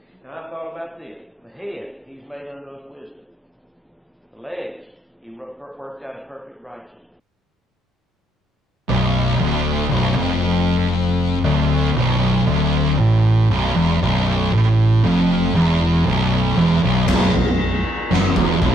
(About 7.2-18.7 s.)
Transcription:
8.89 B0 B1
9.40 D1 D2
9.89 B0 B1
10.16 F1 F2
11.44 D1 D2
11.95 B0 B1
12.46 D1 D2
12.98 A1 A2
13.50 B0 B1
13.76 E1 E2
14.02 B0 B1
14.52 A1 A2
15.03 F1 F2
15.54 E1 E2
16.05 B0 B1
16.57 E1 E2
16.82 B0 B1
17.07 B0 B1, kick, floor tom, crash
17.34 B0 B1, floor tom
18.10 F#1 F#2, snare
18.35 E1 E2, kick, floor tom
18.61 B0 B1, kick, floor tom

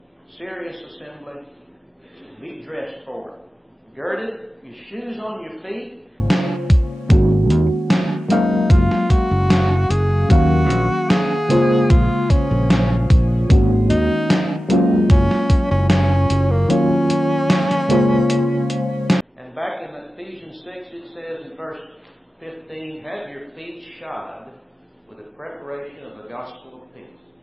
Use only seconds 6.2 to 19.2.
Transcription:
Already playing: C#3 G#3 A#3 C#4 F4 C5
6.30 snare, closed hi-hat
6.70 kick, closed hi-hat
7.09 G#1 D#3 G#3 A#3 C#4 F#4, kick, closed hi-hat
7.50 D#2, closed hi-hat
7.90 snare, closed hi-hat
8.29 F#3 G#3 A#3 C#4 D#4 F5, closed hi-hat
8.70 F#1 F4, kick, closed hi-hat
8.91 snare
9.10 F#4, kick, closed hi-hat
9.31 F#1
9.50 snare, closed hi-hat
9.90 F#1 G#4, closed hi-hat
10.29 D#2 D#3 F#3 A#3 C#4 F#4 F5, kick, closed hi-hat
10.70 A#1, closed hi-hat
11.10 G#4, snare, closed hi-hat
11.48 C#3 G#3 A#3 F4 C5, closed hi-hat
11.90 A#1 F4, kick, closed hi-hat
12.30 C#4, kick, closed hi-hat
12.51 A#1
12.70 snare, closed hi-hat
13.10 A#1, kick, closed hi-hat
13.49 G#1 D#3 G#3 A#3 C#4 F#4, kick, closed hi-hat
13.90 D#2 D#4, closed hi-hat
14.30 snare, closed hi-hat
14.69 F#3 G#3 A#3 C#4 F4, closed hi-hat
15.10 F#1 C#4, kick, closed hi-hat
15.31 snare
15.50 kick, closed hi-hat
15.71 F#1 C#4
15.90 C#4, snare, closed hi-hat
16.30 F#1, closed hi-hat
16.51 A#3
16.68 D#3 F#3 A#3 C#4 F4, closed hi-hat
17.10 closed hi-hat
17.50 snare, closed hi-hat
17.71 snare, closed hi-hat
17.88 C#3 G#3 A#3 F4 C5, closed hi-hat
18.30 closed hi-hat
18.70 closed hi-hat
19.10 snare, closed hi-hat

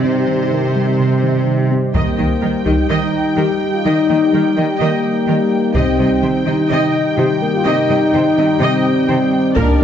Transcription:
Already playing: C3 G3 D#4 G4 C5
0.05 C3 C5
0.28 D#3
0.52 D#3 A#4
0.76 G3
0.99 C3
1.23 D#3
1.47 D#3
1.71 C4
1.95 D#3 G3 A#3 D#4 G4 D#5 G5, taiko
2.17 D#3 A#3 D#5
2.42 D#3 G3 A#4
2.65 D#3 G3 D#4 G4 D#5, taiko
2.90 D#3 D#4 D#5
3.37 D#3 G3 G4 A#4
3.74 F4
3.85 D#3 D#4 D#5
4.09 D#3 A#3 D#5
4.33 D#3 G3 A#4
4.57 D#3 G3 D#5
4.79 D#3 A#3 D#5
5.28 D#3 G3 A#4
5.74 C3 G3 C4 D#4 G4 D#5 G5, taiko
5.99 C3 G3 D#5
6.22 C3 D#3 C5
6.46 C3 D#3 D#4 D#5
6.70 C3 D#4 D#5
7.18 C3 D#3 G4 C5
7.42 A#3 A#4
7.55 F4
7.66 C3 D#4 D#5
7.89 C3 G3 D#5
8.13 C3 D#3 C5
8.37 C3 D#3 D#5
8.61 C3 C4 D#5
9.08 C3 D#3 C5
9.56 A#2 F3 A#3 D4 F4 A#4 D5, taiko
9.80 F4 A#4

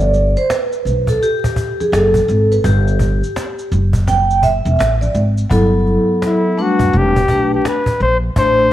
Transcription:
Already playing: G1 D5
0.00 high conga, maracas
0.14 cajon slap, low conga, maracas
0.37 C5, maracas
0.50 B4, cajon slap, maracas
0.72 maracas
0.85 B1, cajon slap, low conga, maracas
1.07 A4, cajon bass, maracas
1.21 G4, cajon slap, maracas
1.44 cajon bass, maracas
1.56 cajon bass, maracas
1.80 G#4, high conga, maracas
1.92 F#1 A4, cajon slap, maracas
2.14 cajon bass, high conga, maracas
2.28 G#1, cajon slap, low conga, maracas
2.52 B4, maracas
2.64 G1 G4, cajon bass, maracas
2.88 maracas
2.99 cajon bass, high conga, low conga, maracas
3.23 maracas
3.36 cajon slap, maracas
3.59 maracas
3.72 F#1, cajon slap, low conga, maracas
3.93 cajon bass, maracas
4.07 G5, cajon bass, cajon slap, high conga, maracas
4.30 maracas
4.43 E5, cajon bass, maracas
4.65 E1, high conga, maracas
4.79 A1, cajon slap, maracas
5.01 D5, high conga, maracas
5.15 G#1, cajon slap, low conga, maracas
5.38 maracas
5.50 G1 F#3 B3 E4 A4, cajon bass
5.86 cajon slap
6.22 cajon slap
6.26 E4
6.57 G3 A3 D4 F#4 B4, cajon slap
6.79 F#1, cajon bass
6.93 E1, cajon slap
6.98 G4
7.16 cajon bass
7.28 B1 A3 D4 G4 B4, cajon bass
7.55 G4
7.65 B4, cajon slap
7.86 cajon bass
8.00 A#1 C5, cajon slap
8.36 A1 A3 D4 G4 C5, cajon bass

